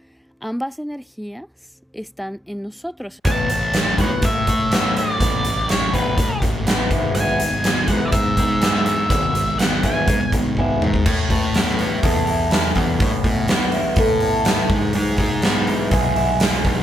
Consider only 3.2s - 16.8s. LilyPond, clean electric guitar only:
\new Staff \with { instrumentName = "Clean electric guitar" } { \clef bass \time 4/4 \key e \mixolydian \tempo 4 = 123 <a, e b>8 <a, e>8 <a, e>8 <a, e b>8 <a, e>8 <a, e>8 <a, e b>8 <a, e>8 | <a, e b>8 <a, e>8 <a, e>8 <a, e b>8 <a, e>8 <a, e>8 <a, e b>8 <gis b e'>8 | <gis b e'>8 <gis b>8 <gis b>8 <gis b e'>8 <gis b>8 <gis b>8 <gis b e'>8 <gis b>8 | <gis b e'>8 <gis b>8 <gis b>8 <gis b e'>8 <gis b>8 <gis b>8 <gis b e'>8 <gis b>8 |
a,8 e8 b8 e'8 a'8 e'8 e8 b8 | a,8 e8 b8 e'8 a'8 e'8 e8 gis8 | gis8 gis8 b8 e'8 gis'8 e'8 gis8 b8 | }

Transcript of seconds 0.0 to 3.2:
Ambas energías están en nosotros,